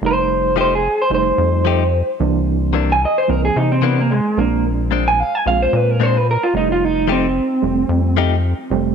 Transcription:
0.02 F1 G3 A3 D#4
0.06 C5
0.56 F3 A3 D#4 G4
0.61 C5
0.75 G#4
1.02 C5
1.10 F1 G3 A3 D#4
1.15 C5
1.38 F2
1.65 F3 A3 D#4 G4
2.20 C2 E3 A#3 D4
2.73 C3 E3 A#3 D4
2.92 G#5
3.05 D#5
3.18 C5
3.28 C2 E3 A#3 C4 A#4
3.45 G#4
3.56 C3 D#4
3.72 C4
3.82 C3 E3 A#3 B3 D4
4.01 A#3
4.11 G#3
4.37 A#1 G#3 A#3 C4 D4
4.91 A#2 G#3 C4 D4
5.08 G#5
5.20 F5
5.35 G#5
5.46 A#1 G#3 C4 F4 F5
5.62 C5
5.73 A#2 B4
5.91 A#4
6.00 A#2 G#3 C4 D4 C5
6.17 B4
6.31 A#4
6.43 F4
6.54 F1 G3 A3 D#4
6.72 F4
6.85 D#4
7.07 F3 A3 D#4 G4
7.12 C4
7.62 F1 G3 A3 C4
7.89 F2
8.17 F3 A3 D#4 G4
8.70 F1 G3 A3 C4

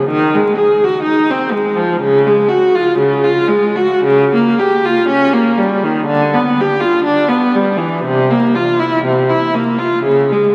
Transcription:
0.09 D#3
0.35 G#3
0.57 G#4
0.84 F#4
1.03 D#4
1.31 C4
1.52 G#3
1.76 F3
2.00 C#3
2.27 G#3
2.49 F#4
2.75 F4
2.98 C#3
3.24 F4
3.48 G#3
3.76 F#4
4.04 C#3
4.35 A#3
4.59 G4
4.85 F4
5.09 C#4
5.33 A#3
5.58 G3
5.84 D#3
6.06 D3
6.34 B3
6.61 G4
6.80 F4
7.04 D4
7.28 B3
7.55 G3
7.77 E3
8.05 C3
8.30 A#3
8.55 F4
8.80 E4
9.05 C3
9.29 E4
9.55 A#3
9.78 F4
10.04 C#3
10.32 G#3

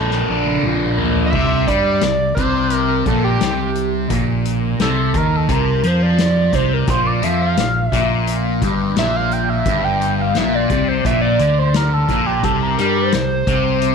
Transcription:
Already playing: A#1 A#2 A#3 D4 A4
0.10 snare
0.29 A#1 D4
0.45 high tom
0.63 A#1 F3, mid tom
0.98 A#3, floor tom
1.15 floor tom
1.26 D#5 E5
1.33 C2 C3, kick, crash
1.67 G2 G3 D5, kick, closed hi-hat
2.01 C2 C3, snare, closed hi-hat
2.35 C2 C3 C5, kick, closed hi-hat
2.70 closed hi-hat
2.88 A#4
3.06 A#1 A#2 A4, kick, closed hi-hat
3.24 G4
3.41 C2 C3, snare, closed hi-hat
3.75 closed hi-hat
4.10 A#1 A#2, kick, closed hi-hat
4.45 closed hi-hat
4.79 C2 C3 A4, snare, closed hi-hat
5.14 D#2 D#3 A#4, kick, closed hi-hat
5.36 A4
5.49 C2 C3 A#4, kick, closed hi-hat
5.83 F2 F3 C5, closed hi-hat
6.02 D5
6.18 snare, closed hi-hat
6.53 C2 C3 C5, kick, closed hi-hat
6.73 A#4
6.87 A#1 A#2 C5, kick, closed hi-hat
7.06 D5
7.23 F2 F3 E5, closed hi-hat
7.42 F5
7.57 A#1 A#2, snare, closed hi-hat
7.88 E5
7.92 A#1 A#2, kick, closed hi-hat
8.27 closed hi-hat
8.62 G1 G2, kick, closed hi-hat
8.95 A#1 A#2 E5, snare, closed hi-hat
9.16 F5
9.31 G5, closed hi-hat
9.49 E5
9.66 G1 G2, kick, closed hi-hat
9.84 G5
10.01 closed hi-hat
10.21 F5
10.35 A#1 A#2 E5, snare, closed hi-hat
10.55 D5
10.70 C2 C3, kick, closed hi-hat
10.88 C5
11.05 A#1 A#2 E5, kick, closed hi-hat
11.21 D5
11.39 D2 D3, closed hi-hat
11.59 C5
11.74 A#4, snare, closed hi-hat
11.93 A4
12.09 A#1 A#2, kick, snare, closed hi-hat
12.26 G4
12.43 C2 C3 A4, kick, closed hi-hat
12.63 A#4
12.78 G2 G3, closed hi-hat
12.97 C5
13.12 C2 C3, snare, closed hi-hat
13.47 C2 C3, kick, closed hi-hat
13.82 closed hi-hat

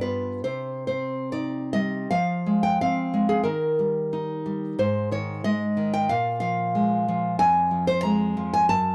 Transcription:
Already playing: G2
0.01 B3 F4 B4
0.44 C3 C5
0.87 C4 C5
1.32 D#4 D5
1.73 G3 D#5
2.11 F3 F5
2.46 G#3
2.63 G5
2.81 C4 F5
3.14 G#3
3.29 G#4
3.43 D#3 A#4
3.79 G3
4.13 D#4
4.46 G3
4.79 G#2 C5
5.12 D#3 C#5
5.44 G#3 D#5
5.77 D#3
5.94 G5
6.09 A#2 F5
6.40 F3 F5
6.75 G#3
7.08 F3
7.39 F2 G#5
7.71 F3
7.87 C5
8.03 G#3 A#5
8.37 F3
8.53 G#5
8.69 F#2 A5

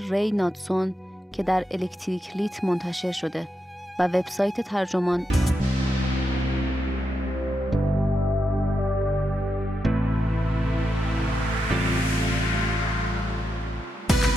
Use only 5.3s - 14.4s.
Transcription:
Already playing: D3 G3 B3 D4 E4 B4
5.33 B1, floor tom, open hi-hat, shaker
5.47 closed hi-hat, floor tom, shaker
5.60 C2 C3 G3 C4 E4 C5, downlifter
7.19 C5
7.72 G1 D3 G3 B3 D4 G4 B4 E5
8.79 D5
9.84 A1 C3 A3 C4 E4 B4, noise sweep
11.70 A1 G3 C4 F4 A4
14.09 C2 G3 B3 C4 E4 B4, kick, closed hi-hat, crash, impact, shaker
14.23 clap, closed hi-hat, shaker

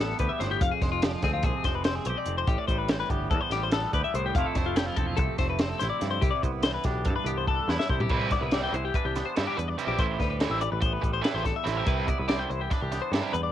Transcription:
Already playing: A1 E2 E3 G3 E4
0.00 B3 A4
0.19 D2 G4 B4, kick, closed hi-hat
0.29 E5
0.39 G1 A2 C5, snare, closed hi-hat
0.51 G4
0.61 F1 F2 F5, kick, closed hi-hat
0.72 G#4
0.82 F1 G#3 C5, kick, snare, closed hi-hat
0.92 F4
1.02 F3 G4, snare, closed hi-hat
1.13 F4
1.23 D2 C4 G#4, kick, snare, closed hi-hat
1.34 F4
1.43 C2 C3 G#4, kick, closed hi-hat
1.64 F1 G#3 C5, kick, snare, closed hi-hat
1.75 B4
1.84 C4 C5, snare, closed hi-hat
1.96 G#4
2.05 B1 C5, closed hi-hat
2.10 G4
2.18 D5
2.26 F1 F2, closed hi-hat
2.38 C5
2.48 A1 A2 G4, kick, closed hi-hat
2.58 D5
2.68 A1 G3 C5, kick, closed hi-hat
2.78 B4
2.88 E3 C5, snare, closed hi-hat
3.00 B4
3.10 G1 B3 G4, kick, closed hi-hat
3.30 E2 A4, kick, closed hi-hat
3.41 C5
3.50 A1 G3 G4, snare, closed hi-hat
3.63 C5
3.71 B3 A4, snare, closed hi-hat
3.93 D2 G4 B4, kick, closed hi-hat
4.04 E5
4.14 C2 A2 C5, closed hi-hat
4.26 G4
4.35 F1 F2 F3 A3 C4 F5, kick, closed hi-hat
4.39 E4
4.46 A4
4.55 F1 A3 C5, kick, snare, closed hi-hat
4.66 F4
4.76 F3 G4, snare, closed hi-hat
4.86 F4
4.96 E1 C4 A4, kick, closed hi-hat
5.07 F4
5.17 C2 C3 A4, kick, closed hi-hat
5.38 F1 A3 C5, kick, snare, closed hi-hat
5.50 B4
5.59 C4 C5, snare, closed hi-hat
5.70 A4
5.79 A1 E4 C5, snare, closed hi-hat
5.90 D5
6.00 F2 G2, snare, closed hi-hat
6.11 C5
6.22 C2 C3 G4, kick, closed hi-hat
6.31 D5
6.43 C2 B3 C5, kick, closed hi-hat
6.52 B4
6.63 E3 C5, snare, closed hi-hat
6.74 B4
6.84 B1 D4 G4, kick, snare, closed hi-hat
7.05 G2 A4, kick, closed hi-hat
7.16 B4
7.24 C2 B3 G4, closed hi-hat
7.38 C5
7.48 D4 A4, kick
7.68 E2 E4 B4, snare
7.79 E5, snare
7.90 C2 C3 C5, kick
8.00 G4, floor tom
8.09 C2 C3 E3 G3 C4 E4 B4, kick, crash
8.14 E4
8.31 B3 D5, muted overdriven electric guitar stroke, kick, snare, closed hi-hat
8.41 C2 B4
8.51 E3 G3 C4 E4 D5, snare, closed hi-hat
8.63 G5
8.72 C2 E3 C5, muted overdriven electric guitar stroke, closed hi-hat
8.85 G4
8.94 D4 B4, muted overdriven electric guitar stroke, kick, closed hi-hat
9.05 C2 G4
9.15 B3, muted overdriven electric guitar stroke, snare, closed hi-hat
9.25 C5
9.36 G2 E3 G3 C4 E4 A4, snare, closed hi-hat
9.47 G4
9.57 E2 B4, muted overdriven electric guitar stroke, closed hi-hat
9.68 D5
9.77 C3 E3 G3 C4 E4 C5, closed hi-hat
9.87 A#1 G4
9.98 A1 A2 E3 A3 C4 E4 C5, kick, closed hi-hat
10.11 G4
10.19 D2 G3 B4, muted overdriven electric guitar stroke, kick, snare, closed hi-hat
10.30 B4
10.40 E3 A3 C4 E4 A4, snare, closed hi-hat
10.50 A1 E5
10.61 E3 D5, muted overdriven electric guitar stroke, closed hi-hat
10.72 A1 B4
10.81 C5, muted overdriven electric guitar stroke, kick, closed hi-hat
10.85 B3
10.93 B4
11.02 A1 G3, muted overdriven electric guitar stroke, kick, closed hi-hat
11.13 C5
11.22 E3 A3 C4 E4 B4, snare, closed hi-hat
11.27 E2
11.34 A1 C5
11.44 A4, muted overdriven electric guitar stroke, kick, snare, closed hi-hat
11.56 E5
11.64 A1 A2 E3 A3 C4 E4 C5, snare, closed hi-hat
11.68 E4
11.77 G4 E5
11.86 C2 C3 G3 C4 E4 B4, kick, closed hi-hat
12.07 B3 D5, muted overdriven electric guitar stroke, kick, closed hi-hat
12.19 C2 B4
12.28 C3 G3 C4 E4 D5, snare, closed hi-hat
12.39 G5
12.49 C2 E3 C5, muted overdriven electric guitar stroke, closed hi-hat
12.61 G4
12.70 D4 B4, muted overdriven electric guitar stroke, kick, snare, closed hi-hat
12.82 C2 G4
12.92 B3, muted overdriven electric guitar stroke, snare, closed hi-hat
13.02 C5
13.12 G2 C3 G3 C4 E4 A4, snare, closed hi-hat
13.16 G2
13.23 G4
13.33 E2 B4, muted overdriven electric guitar stroke, closed hi-hat
13.44 D5

